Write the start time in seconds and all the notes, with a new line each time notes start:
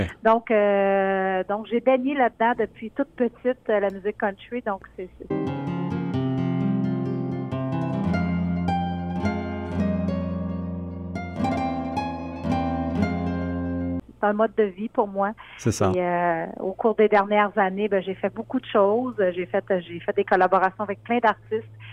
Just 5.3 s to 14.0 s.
Already playing: D#3 C4 G4 C5
5.47 C#3
5.67 F3
5.90 F3 A#3
6.14 C3
6.38 F3
6.60 G3
6.84 F4
7.05 G4
7.31 F4
7.52 C3
7.72 E3
7.81 E5
7.93 E3 G3
8.04 F2 F3
8.09 G#3
8.13 F5
8.68 G5
9.16 F2
9.20 F3 G#3
9.25 F5
9.71 F2 G3
9.78 A#3 D#5
10.08 C#5
11.15 F5
11.36 E2 A#3
11.41 C4 G5
11.51 F5
11.57 G5
11.97 G#5
12.44 E2 A#3
12.50 C4 G5
12.95 F2 G#3
13.00 C4 F5
13.26 C5